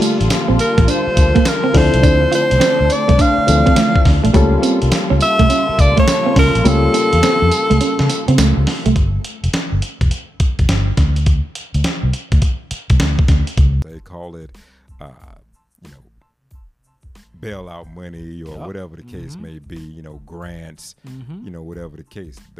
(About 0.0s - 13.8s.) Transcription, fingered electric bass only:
0.21 0.28 A1 medium
0.50 0.57 A#1 medium
0.78 0.85 A1 medium
1.07 muted fingered electric bass stroke soft
1.17 1.31 D2 loud
1.75 1.89 D2 loud
1.94 2.01 C2 medium
2.04 2.25 D2 loud
2.52 2.59 C2 medium
2.81 2.88 D2 medium
3.09 3.16 C2 medium
3.38 muted fingered electric bass stroke soft
3.48 3.62 D2 loud
4.06 4.19 D2 medium
4.25 4.32 A#1 medium
4.34 4.56 C#2 loud
4.83 4.90 C2 medium
5.11 5.18 C#2 medium
5.40 5.47 C2 medium
5.69 muted fingered electric bass stroke soft
5.79 5.93 C#2 medium
6.36 6.50 C#2 medium
6.55 6.63 A#1 medium
6.65 6.87 C#2 loud
7.13 7.20 E2 loud
7.42 7.49 F2 medium
7.71 7.78 C#2 medium
8.00 8.07 C#3 medium
8.28 8.36 C#3 medium
8.38 8.52 C#2 medium
8.57 8.65 C#2 medium
8.86 8.93 C2 medium
8.96 9.17 G1 medium
9.44 9.51 F1 medium
9.53 muted fingered electric bass stroke soft
9.72 9.80 G1 medium
10.01 10.09 F1 medium
10.40 muted fingered electric bass stroke soft
10.59 10.67 G1 medium
10.69 10.90 G1 medium
10.98 11.40 D2 medium
11.75 11.82 D2 medium
12.03 12.11 C2 medium
12.32 12.39 D2 medium
12.71 muted fingered electric bass stroke soft
12.90 12.97 C2 medium
13.00 13.21 D2 medium
13.29 13.42 D2 medium
13.58 13.79 C#2 loud

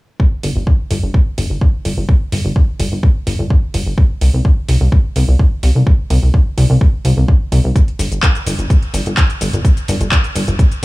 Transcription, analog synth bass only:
0.43 0.51 G1 medium
0.56 0.63 G1 medium
0.91 0.99 G1 medium
1.03 1.10 G1 medium
1.38 1.46 G1 medium
1.50 1.57 G1 medium
1.85 1.93 G1 medium
1.97 2.05 G1 medium
2.32 2.40 G1 medium
2.45 2.52 G1 medium
2.80 2.87 G1 medium
2.92 2.99 G1 medium
3.27 3.35 G1 medium
3.39 3.46 G1 medium
3.74 3.82 G1 medium
3.86 3.94 G1 medium
4.21 4.29 C2 medium
4.34 4.41 C2 medium
4.69 4.76 C2 medium
4.81 4.88 C2 medium
5.16 5.24 C2 medium
5.28 5.35 C2 medium
5.63 5.71 C2 medium
5.75 5.83 C2 medium
6.10 6.18 C2 medium
6.23 6.30 C2 medium
6.58 6.65 C2 medium
6.70 6.77 C2 medium
7.05 7.13 C2 medium
7.17 7.24 C2 medium
7.52 7.60 C2 medium
7.64 7.72 C2 medium
7.99 8.07 G1 medium
8.12 8.19 G1 medium
8.46 8.54 G1 loud
8.59 8.66 G1 medium
8.94 9.02 G1 medium
9.06 9.13 G1 medium
9.41 9.49 G1 medium
9.53 9.61 G1 medium
9.88 9.96 G1 medium
10.01 10.08 G1 medium
10.35 10.43 G1 medium
10.48 10.55 G1 medium

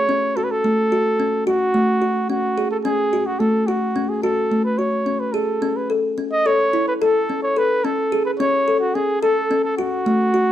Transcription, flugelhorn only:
0.00 0.38 C#5 loud
0.37 0.45 A4 medium
0.44 0.53 B4 medium
0.51 1.47 A4 medium
1.47 2.26 F#4 medium
2.30 2.68 F#4 medium
2.71 2.77 A4 medium
2.85 3.28 G#4 medium
3.26 3.41 F#4 medium
3.39 3.68 A4 medium
3.67 4.11 F#4 medium
4.09 4.22 G#4 medium
4.22 4.62 A4 medium
4.65 4.80 B4 medium
4.78 5.21 C#5 medium
5.20 5.35 B4 medium
5.34 5.78 A4 medium
5.76 5.90 B4 medium
6.32 6.48 D#5 loud
6.46 6.87 C#5 medium
6.88 6.94 B4 medium
7.02 7.40 A4 medium
7.43 7.60 C#5 medium
7.58 7.86 B4 medium
7.84 8.25 A4 medium
8.25 8.32 B4 medium
8.39 8.78 C#5 medium
8.80 8.96 F#4 medium
8.95 9.21 G#4 medium
9.22 9.61 A4 medium
9.64 9.77 A4 medium
9.77 10.52 F#4 medium

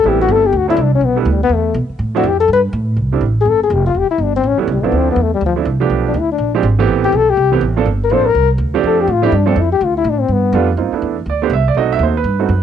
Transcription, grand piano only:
0.05 0.41 G3 medium
0.05 0.41 A3 medium
0.05 0.41 B3 medium
0.05 0.41 C4 medium
0.05 0.42 E4 medium
0.68 0.77 F#3 medium
0.68 0.77 A3 medium
0.68 0.77 C4 medium
0.68 0.77 D4 medium
0.68 0.78 E4 medium
1.16 1.25 G3 medium
1.16 1.26 A3 medium
1.16 1.26 B3 medium
1.16 1.26 D4 medium
1.16 1.26 E4 medium
2.15 2.23 F3 medium
2.15 2.24 A3 medium
2.15 2.24 C4 medium
2.15 2.24 D4 medium
2.15 2.24 E4 medium
3.12 3.21 G3 medium
3.12 3.21 A3 medium
3.12 3.21 C4 medium
3.12 3.21 D4 medium
3.12 3.22 E4 medium
4.58 4.67 G3 medium
4.58 4.67 A3 medium
4.58 4.67 B3 medium
4.58 4.68 C#4 medium
4.58 4.68 E4 medium
4.83 5.15 F3 medium
4.83 5.16 A3 medium
4.83 5.16 C4 medium
4.83 5.16 D4 medium
4.83 5.16 E4 medium
5.56 5.65 F3 medium
5.56 5.65 A3 medium
5.56 5.65 C4 medium
5.56 5.65 D4 medium
5.56 5.66 E4 medium
5.80 6.13 F3 medium
5.80 6.13 A3 medium
5.80 6.13 B3 medium
5.80 6.13 D4 medium
5.80 6.13 G4 medium
6.55 6.63 F3 medium
6.55 6.63 G#3 medium
6.55 6.63 C4 medium
6.55 6.63 D4 medium
6.55 6.64 G4 medium
6.79 7.11 E3 medium
6.79 7.11 A3 medium
6.79 7.11 B3 medium
6.79 7.11 C4 medium
6.79 7.11 G4 loud
7.52 7.60 E3 medium
7.52 7.60 A3 medium
7.52 7.61 B3 medium
7.52 7.61 C4 medium
7.52 7.61 G4 medium
7.76 7.85 F3 medium
7.76 7.85 A#3 medium
7.76 7.85 C4 medium
7.76 7.86 D4 medium
7.76 7.86 A4 medium
8.11 8.24 F3 medium
8.11 8.24 A#3 medium
8.11 8.24 C4 medium
8.11 8.24 D4 medium
8.11 8.25 A4 medium
8.74 9.06 F3 medium
8.74 9.06 A3 medium
8.74 9.06 C4 medium
8.74 9.06 D4 medium
8.74 9.06 G4 medium
9.22 9.31 F3 medium
9.22 9.31 A3 medium
9.22 9.31 C4 medium
9.22 9.31 D4 medium
9.22 9.32 G4 medium
9.46 9.55 F3 medium
9.46 9.55 A3 medium
9.46 9.55 C4 medium
9.46 9.56 D4 medium
9.46 9.56 A4 medium
10.54 10.67 G3 medium
10.54 10.67 A3 medium
10.54 10.67 B3 medium
10.54 10.68 D4 medium
10.54 10.68 F4 medium
10.77 10.91 A#3 medium
10.77 10.91 C4 medium
10.77 10.92 D#4 medium
10.77 10.92 F4 medium
10.93 11.14 A3 medium
10.93 11.15 B3 medium
10.93 11.15 D4 medium
10.93 11.15 E4 medium
11.30 11.43 D5 medium
11.42 11.51 A3 medium
11.42 11.51 B3 medium
11.42 11.51 D4 medium
11.42 11.52 G4 medium
11.42 11.52 C5 medium
11.53 11.67 E5 loud
11.68 11.77 D5 medium
11.77 12.13 A3 medium
11.77 12.13 C4 medium
11.77 12.13 D#4 medium
11.77 12.13 F#4 medium
11.77 11.91 D#5 medium
11.92 12.01 E5 loud
12.03 12.16 C5 medium
12.17 12.63 B4 medium
12.39 12.48 A3 medium
12.39 12.49 C4 medium
12.39 12.49 D#4 medium
12.39 12.49 F#4 medium

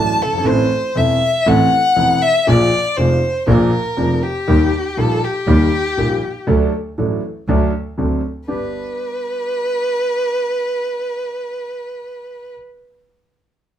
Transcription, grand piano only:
0.00 0.16 A1 medium
0.00 0.16 A2 medium
0.00 0.16 F#3 soft
0.00 0.16 A3 soft
0.00 0.16 D4 soft
0.00 0.16 A4 soft
0.25 0.33 F#1 soft
0.33 0.40 G1 medium
0.38 0.45 G#1 medium
0.44 0.67 A1 medium
0.44 0.67 A2 medium
0.44 0.66 E3 medium
0.44 0.67 A3 medium
0.44 0.66 C4 medium
0.44 0.67 A4 medium
0.95 1.18 E1 medium
0.95 1.18 E2 medium
0.95 1.17 E3 soft
0.95 1.18 A3 soft
0.95 1.18 C4 soft
0.95 1.18 A4 medium
1.46 1.68 A1 medium
1.46 1.68 A2 medium
1.46 1.68 E3 medium
1.46 1.68 A3 medium
1.46 1.68 C4 medium
1.46 1.68 A4 medium
1.96 2.18 E1 medium
1.96 2.18 E2 medium
1.96 2.18 E3 soft
1.96 2.18 A3 soft
1.96 2.18 C4 soft
1.96 2.19 A4 medium
2.47 2.69 A#1 medium
2.47 2.69 A#2 medium
2.47 2.68 F3 medium
2.47 2.68 A#3 medium
2.47 2.69 D4 medium
2.47 2.69 G#4 medium
2.97 3.19 F1 medium
2.97 3.19 F2 medium
2.97 3.19 F3 medium
2.97 3.19 A#3 soft
2.97 3.19 D4 soft
2.97 3.19 G#4 medium
3.47 3.69 A#1 medium
3.47 3.69 A#2 loud
3.47 3.69 F3 medium
3.47 3.69 A#3 medium
3.47 3.69 D4 medium
3.47 3.69 G#4 medium
3.97 4.19 F1 medium
3.97 4.19 F2 medium
3.97 4.19 F3 medium
3.97 4.19 A#3 soft
3.97 4.19 D4 soft
3.97 4.19 G#4 medium
4.47 4.69 D#2 medium
4.47 4.69 D#3 medium
4.47 4.69 G3 medium
4.47 4.69 A#3 medium
4.47 4.69 G4 medium
4.97 5.19 A#1 medium
4.97 5.19 A#2 medium
4.97 5.19 D#3 soft
4.97 5.19 G3 soft
4.97 5.19 A#3 soft
4.97 5.19 G4 medium
5.47 5.69 D#2 medium
5.47 5.69 D#3 medium
5.47 5.69 G3 medium
5.47 5.69 A#3 medium
5.47 5.69 G4 medium
5.97 6.19 A#1 medium
5.97 6.19 A#2 medium
5.97 6.19 D#3 soft
5.97 6.19 G3 soft
5.97 6.19 A#3 soft
5.97 6.19 G4 medium
6.47 6.69 D2 medium
6.47 6.69 D3 medium
6.47 6.69 F#3 medium
6.47 6.69 A3 medium
6.47 6.69 D4 medium
6.47 6.69 A4 medium
6.98 7.20 A1 medium
6.98 7.19 A2 medium
6.98 7.19 F#3 soft
6.98 7.19 A3 soft
6.98 7.20 D4 soft
6.98 7.20 A4 soft
7.48 7.70 D2 medium
7.48 7.70 D3 medium
7.48 7.70 F#3 medium
7.48 7.70 A3 medium
7.48 7.70 D4 medium
7.48 7.70 A4 medium
7.97 8.20 D2 medium
7.97 8.20 D3 medium
7.97 8.20 F#3 soft
7.97 8.20 C4 soft
7.97 8.20 D4 soft
7.97 8.20 A4 medium
8.48 12.53 G2 soft
8.48 12.53 B3 soft
8.48 12.53 D4 soft
8.48 12.53 G4 medium

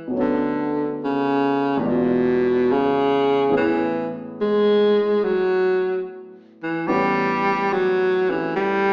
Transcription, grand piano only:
0.00 0.12 F#2 soft
0.00 0.12 E3 soft
0.00 0.11 F#3 soft
0.00 0.12 G#3 soft
0.00 0.13 C#4 soft
0.00 0.13 E4 soft
0.00 0.14 F#4 soft
0.00 0.13 G#4 soft
0.08 1.78 B2 soft
0.08 1.80 F#3 soft
0.14 1.81 A3 soft
0.14 1.83 C#4 soft
0.19 1.84 B3 soft
1.77 3.47 E2 soft
1.77 3.48 E3 soft
1.83 3.50 G#3 soft
1.83 3.51 D5 soft
1.88 3.52 F4 medium
3.49 6.86 A2 soft
3.49 6.87 E3 soft
3.49 6.87 B3 soft
3.49 6.88 C#4 soft
3.53 6.89 G#4 soft
6.87 8.93 A2 soft
6.87 8.93 E3 soft
6.87 8.93 B3 soft
6.87 8.27 C#4 soft
6.87 8.93 F#4 medium
8.28 8.93 A3 soft
8.28 8.93 C#4 soft
8.28 8.93 E4 soft
8.28 8.93 G4 soft

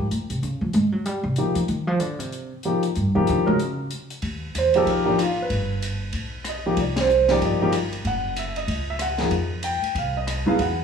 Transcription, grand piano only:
1.38 1.55 F3 medium
1.38 1.55 A#3 soft
1.38 1.55 D#4 soft
1.38 1.55 G4 medium
2.65 2.82 F3 medium
2.65 2.83 A#3 soft
2.65 2.82 D#4 soft
2.65 2.82 G4 medium
3.15 3.45 F3 medium
3.15 3.45 A#3 medium
3.15 3.45 D#4 medium
3.15 3.45 G4 medium
3.46 3.58 G#3 medium
3.46 3.58 C#4 medium
3.46 3.58 F#4 medium
3.46 3.58 A#4 medium
4.58 4.75 C5 medium
4.75 5.04 F3 medium
4.75 5.04 A#3 medium
4.75 5.04 D#4 medium
4.75 5.04 G4 medium
4.75 4.88 A4 medium
4.90 5.07 A#4 medium
5.05 5.17 F3 medium
5.05 5.17 A#3 medium
5.05 5.19 D4 medium
5.05 5.17 D#4 medium
5.05 5.17 G4 medium
5.22 5.39 F4 medium
5.42 5.70 B4 medium
6.49 6.77 D#5 medium
6.66 6.77 F3 medium
6.66 6.77 A#3 medium
6.66 6.77 D#4 medium
6.66 6.77 G4 medium
6.81 6.98 D5 medium
7.01 7.29 C5 medium
7.29 7.59 F3 medium
7.29 7.59 A#3 medium
7.29 7.60 D#4 medium
7.29 7.60 G4 medium
7.29 7.42 D5 medium
7.45 7.73 D#5 medium
7.62 7.73 F3 medium
7.62 7.73 A#3 medium
7.62 7.73 D#4 medium
7.62 7.73 G4 medium
8.07 8.36 F#5 medium
8.39 8.57 E5 medium
8.57 8.86 D#5 medium
8.90 9.01 E5 medium
9.02 9.31 F#5 medium
9.19 9.31 F3 medium
9.19 9.31 A#3 medium
9.19 9.31 D#4 soft
9.19 9.31 G#4 medium
9.64 9.94 G5 medium
9.98 10.16 F5 medium
10.17 10.46 D#5 medium
10.46 10.58 F#3 medium
10.46 10.58 B3 medium
10.46 10.58 E4 medium
10.46 10.58 G#4 medium
10.46 10.60 F5 medium
10.62 10.83 F#5 medium

